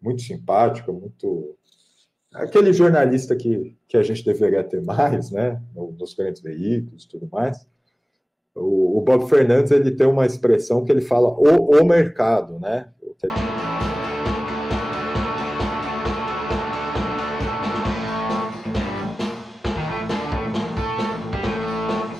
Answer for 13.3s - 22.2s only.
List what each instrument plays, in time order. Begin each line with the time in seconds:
13.36 picked electric bass G1, overdriven electric guitar A2 E3 A3 C#4 E4 A4, kick, snare, ride
13.58 picked electric bass A1, overdriven electric guitar A2 E3 A3 C#4 E4 A4, ride, tambourine
13.80 picked electric bass C#2, overdriven electric guitar A2 E3 A3 C#4, kick, snare, ride, tambourine
13.84 overdriven electric guitar E4 A4
14.02 picked electric bass D2, overdriven electric guitar D3 A3 D4, ride, tambourine
14.07 overdriven electric guitar F#4 A4
14.25 picked electric bass D2, overdriven electric guitar D3 A3 D4 F#4 A4, kick, snare, ride, tambourine
14.48 picked electric bass D2, overdriven electric guitar D3 A3 D4 F#4 A4, ride
14.70 picked electric bass A2, overdriven electric guitar D3 A3 D4 F#4 A4, kick, snare, ride, tambourine
14.93 picked electric bass D2, overdriven electric guitar D3 A3 D4 F#4, ride, tambourine
14.97 overdriven electric guitar A4
15.15 picked electric bass D2, overdriven electric guitar D3 A3 D4 F#4 A4, kick, snare, ride
15.38 picked electric bass D2, overdriven electric guitar D3 A3 D4 F#4 A4, ride, tambourine
15.60 picked electric bass D2, overdriven electric guitar D3 A3 D4 F#4 A4, kick, snare, ride, tambourine
15.83 picked electric bass D2, overdriven electric guitar D3 A3 D4 F#4 A4, ride, tambourine
16.05 picked electric bass D2, overdriven electric guitar D3 A3 D4 F#4 A4, kick, snare, ride, tambourine
16.27 picked electric bass D2, overdriven electric guitar D3 A3 D4 F#4 A4, ride, tambourine
16.50 picked electric bass D2, overdriven electric guitar D3 A3 D4 F#4 A4, kick, snare, ride, tambourine
16.72 picked electric bass D2, overdriven electric guitar D3 A3 D4 F#4 A4, ride
16.95 picked electric bass B1, overdriven electric guitar D3 A3 D4 F#4 A4, kick, snare, ride
17.17 picked electric bass D2, overdriven electric guitar D3 A3 D4 F#4 A4, ride, tambourine
17.40 picked electric bass A2, overdriven electric guitar D3 A3 D4 F#4 A4, kick, snare, tambourine
17.62 picked electric bass G1, overdriven electric guitar D3 A3 D4 F#4 A4, snare, tambourine
17.74 snare
17.85 picked electric bass A1, overdriven electric guitar A2 A3, kick, snare, crash
18.08 tambourine
18.29 snare, open hi-hat, tambourine
18.43 muted picked electric bass stroke, muted overdriven electric guitar stroke
18.52 muted overdriven electric guitar stroke, muted picked electric bass stroke, tambourine
18.65 picked electric bass A1, overdriven electric guitar A2
18.74 picked electric bass G1, overdriven electric guitar G2 G3, kick, snare, open hi-hat, tambourine
18.97 picked electric bass A1, overdriven electric guitar A2, tambourine
19.19 snare, open hi-hat, tambourine
19.43 tambourine
19.64 kick, snare, open hi-hat
19.75 picked electric bass D#2, overdriven electric guitar D#3 D#4, kick
19.88 picked electric bass A1, overdriven electric guitar A2 A3
19.98 picked electric bass A1, overdriven electric guitar A2
20.09 picked electric bass D2, overdriven electric guitar D3 D4, snare, open hi-hat, tambourine
20.32 picked electric bass A1, overdriven electric guitar A2 A3, kick
20.43 picked electric bass A1, overdriven electric guitar A2
20.54 picked electric bass A1, overdriven electric guitar A2, snare, open hi-hat, tambourine
20.66 picked electric bass A1, overdriven electric guitar A2
20.77 picked electric bass A2, overdriven electric guitar A3 A4, kick, tambourine
20.98 snare, open hi-hat, tambourine
21.11 picked electric bass A1, overdriven electric guitar A2
21.22 picked electric bass A1, overdriven electric guitar A2
21.33 picked electric bass G2, overdriven electric guitar G3 G4, kick
21.43 picked electric bass A1, overdriven electric guitar A2 A3, kick, snare, open hi-hat
21.68 tambourine
21.89 snare, open hi-hat, tambourine
22.01 muted overdriven electric guitar stroke, muted picked electric bass stroke
22.11 muted overdriven electric guitar stroke, muted picked electric bass stroke, tambourine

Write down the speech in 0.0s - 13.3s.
muito simpática, muito aquele jornalista que, que a gente deveria ter mais, né, nos grandes veículos, tudo mais. O, o Bob Fernandes ele tem uma expressão que ele fala o, o mercado, né, quer